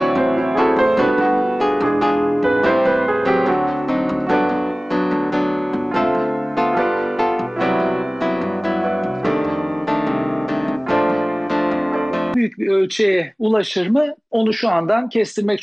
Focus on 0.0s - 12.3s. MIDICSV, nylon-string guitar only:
0, 0, Header, 1, 2, 480
1, 0, Start_track
1, 0, Key_signature, 1, "major"
1, 0, Tempo, 412939
1, 1141, Time_signature, 4, 2, 24, 8
1, 14345, End_track
2, 0, Start_track
2, 0, Title_t, "Nylon-string guitar"
2, 0, Program_c, 0, 24
2, 0, Note_on_c, 0, 50, 56
2, 0, Note_on_c, 0, 60, 54
2, 0, Note_on_c, 0, 64, 54
2, 0, Note_on_c, 0, 66, 66
2, 153, Note_off_c, 0, 50, 0
2, 188, Note_on_c, 0, 45, 55
2, 623, Note_off_c, 0, 60, 0
2, 625, Note_off_c, 0, 64, 0
2, 629, Note_off_c, 0, 66, 0
2, 661, Note_on_c, 0, 60, 46
2, 668, Note_on_c, 0, 64, 54
2, 675, Note_on_c, 0, 66, 56
2, 970, Note_off_c, 0, 60, 0
2, 975, Note_off_c, 0, 64, 0
2, 977, Note_off_c, 0, 66, 0
2, 1122, Note_off_c, 0, 45, 0
2, 1140, Note_on_c, 0, 55, 53
2, 1142, Note_on_c, 0, 59, 55
2, 1151, Note_on_c, 0, 62, 54
2, 1151, Note_on_c, 0, 66, 57
2, 1619, Note_off_c, 0, 59, 0
2, 1622, Note_off_c, 0, 62, 0
2, 1624, Note_off_c, 0, 66, 0
2, 1861, Note_on_c, 0, 62, 53
2, 1865, Note_on_c, 0, 65, 53
2, 1872, Note_on_c, 0, 68, 65
2, 2080, Note_off_c, 0, 55, 0
2, 2102, Note_on_c, 0, 52, 51
2, 2305, Note_off_c, 0, 62, 0
2, 2305, Note_off_c, 0, 65, 0
2, 2310, Note_off_c, 0, 68, 0
2, 2339, Note_on_c, 0, 62, 59
2, 2342, Note_on_c, 0, 65, 57
2, 2350, Note_on_c, 0, 68, 64
2, 3025, Note_off_c, 0, 62, 0
2, 3025, Note_off_c, 0, 65, 0
2, 3030, Note_off_c, 0, 68, 0
2, 3041, Note_off_c, 0, 52, 0
2, 3062, Note_on_c, 0, 55, 57
2, 3067, Note_on_c, 0, 45, 55
2, 3073, Note_on_c, 0, 60, 55
2, 3075, Note_on_c, 0, 64, 61
2, 3541, Note_off_c, 0, 55, 0
2, 3546, Note_off_c, 0, 64, 0
2, 3547, Note_off_c, 0, 60, 0
2, 3781, Note_on_c, 0, 54, 55
2, 3790, Note_on_c, 0, 60, 54
2, 4004, Note_off_c, 0, 45, 0
2, 4020, Note_on_c, 0, 50, 59
2, 4466, Note_off_c, 0, 54, 0
2, 4470, Note_off_c, 0, 60, 0
2, 4514, Note_on_c, 0, 54, 56
2, 4516, Note_on_c, 0, 60, 52
2, 4526, Note_on_c, 0, 63, 62
2, 4953, Note_off_c, 0, 54, 0
2, 4955, Note_off_c, 0, 60, 0
2, 4957, Note_off_c, 0, 63, 0
2, 4960, Note_off_c, 0, 50, 0
2, 4986, Note_on_c, 0, 43, 53
2, 4992, Note_on_c, 0, 54, 54
2, 4996, Note_on_c, 0, 59, 52
2, 5005, Note_on_c, 0, 62, 59
2, 5468, Note_off_c, 0, 54, 0
2, 5468, Note_off_c, 0, 59, 0
2, 5474, Note_off_c, 0, 62, 0
2, 5702, Note_on_c, 0, 54, 53
2, 5708, Note_on_c, 0, 59, 60
2, 5717, Note_on_c, 0, 62, 64
2, 5923, Note_off_c, 0, 43, 0
2, 5939, Note_on_c, 0, 50, 56
2, 6147, Note_off_c, 0, 54, 0
2, 6149, Note_off_c, 0, 59, 0
2, 6154, Note_off_c, 0, 62, 0
2, 6187, Note_on_c, 0, 54, 51
2, 6195, Note_on_c, 0, 59, 52
2, 6203, Note_on_c, 0, 62, 57
2, 6870, Note_off_c, 0, 54, 0
2, 6872, Note_off_c, 0, 59, 0
2, 6877, Note_off_c, 0, 62, 0
2, 6880, Note_off_c, 0, 50, 0
2, 6915, Note_on_c, 0, 50, 51
2, 6921, Note_on_c, 0, 60, 52
2, 6928, Note_on_c, 0, 65, 54
2, 6928, Note_on_c, 0, 69, 56
2, 7597, Note_off_c, 0, 60, 0
2, 7598, Note_off_c, 0, 65, 0
2, 7600, Note_off_c, 0, 69, 0
2, 7635, Note_on_c, 0, 59, 53
2, 7641, Note_on_c, 0, 65, 59
2, 7648, Note_on_c, 0, 69, 57
2, 7848, Note_off_c, 0, 50, 0
2, 7869, Note_on_c, 0, 55, 52
2, 8313, Note_off_c, 0, 59, 0
2, 8315, Note_off_c, 0, 65, 0
2, 8319, Note_off_c, 0, 69, 0
2, 8354, Note_on_c, 0, 59, 49
2, 8359, Note_on_c, 0, 65, 52
2, 8362, Note_on_c, 0, 69, 55
2, 8661, Note_off_c, 0, 59, 0
2, 8661, Note_off_c, 0, 65, 0
2, 8664, Note_off_c, 0, 69, 0
2, 8804, Note_off_c, 0, 55, 0
2, 8836, Note_on_c, 0, 48, 51
2, 8844, Note_on_c, 0, 54, 55
2, 8847, Note_on_c, 0, 59, 56
2, 8852, Note_on_c, 0, 64, 60
2, 9312, Note_off_c, 0, 54, 0
2, 9312, Note_off_c, 0, 59, 0
2, 9316, Note_off_c, 0, 64, 0
2, 9540, Note_on_c, 0, 54, 56
2, 9546, Note_on_c, 0, 59, 58
2, 9552, Note_on_c, 0, 64, 61
2, 9766, Note_off_c, 0, 48, 0
2, 9794, Note_on_c, 0, 43, 50
2, 9984, Note_off_c, 0, 54, 0
2, 9988, Note_off_c, 0, 59, 0
2, 9989, Note_off_c, 0, 64, 0
2, 10040, Note_on_c, 0, 54, 53
2, 10049, Note_on_c, 0, 59, 50
2, 10052, Note_on_c, 0, 64, 59
2, 10715, Note_off_c, 0, 54, 0
2, 10716, Note_off_c, 0, 64, 0
2, 10717, Note_off_c, 0, 59, 0
2, 10724, Note_off_c, 0, 43, 0
2, 10746, Note_on_c, 0, 41, 52
2, 10749, Note_on_c, 0, 51, 49
2, 10754, Note_on_c, 0, 57, 54
2, 10759, Note_on_c, 0, 62, 54
2, 11426, Note_off_c, 0, 51, 0
2, 11430, Note_off_c, 0, 57, 0
2, 11431, Note_off_c, 0, 62, 0
2, 11476, Note_on_c, 0, 51, 61
2, 11480, Note_on_c, 0, 57, 60
2, 11485, Note_on_c, 0, 62, 60
2, 11679, Note_off_c, 0, 41, 0
2, 11702, Note_on_c, 0, 48, 56
2, 12150, Note_off_c, 0, 51, 0
2, 12150, Note_off_c, 0, 57, 0
2, 12153, Note_off_c, 0, 62, 0
2, 12184, Note_on_c, 0, 51, 50
2, 12189, Note_on_c, 0, 57, 54
2, 12193, Note_on_c, 0, 62, 51
2, 12491, Note_off_c, 0, 51, 0
2, 12492, Note_off_c, 0, 57, 0
2, 12495, Note_off_c, 0, 62, 0
2, 12636, Note_off_c, 0, 48, 0
2, 12658, Note_on_c, 0, 46, 53
2, 12662, Note_on_c, 0, 53, 50
2, 12668, Note_on_c, 0, 57, 57
2, 12676, Note_on_c, 0, 62, 53
2, 13339, Note_off_c, 0, 53, 0
2, 13344, Note_off_c, 0, 57, 0
2, 13348, Note_off_c, 0, 62, 0
2, 13364, Note_on_c, 0, 53, 54
2, 13370, Note_on_c, 0, 57, 52
2, 13377, Note_on_c, 0, 62, 59
2, 13593, Note_off_c, 0, 46, 0
2, 13613, Note_on_c, 0, 41, 57
2, 14051, Note_off_c, 0, 53, 0
2, 14054, Note_off_c, 0, 57, 0
2, 14058, Note_off_c, 0, 62, 0
2, 14101, Note_on_c, 0, 53, 52
2, 14104, Note_on_c, 0, 57, 49
2, 14107, Note_on_c, 0, 62, 56
2, 14345, Note_off_c, 0, 41, 0
2, 14345, Note_off_c, 0, 53, 0
2, 14345, Note_off_c, 0, 57, 0
2, 14345, Note_off_c, 0, 62, 0
2, 14345, End_track
0, 0, End_of_file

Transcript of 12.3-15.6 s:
büyük bir ölçeğe ulaşır mı? Onu şu andan kestirmek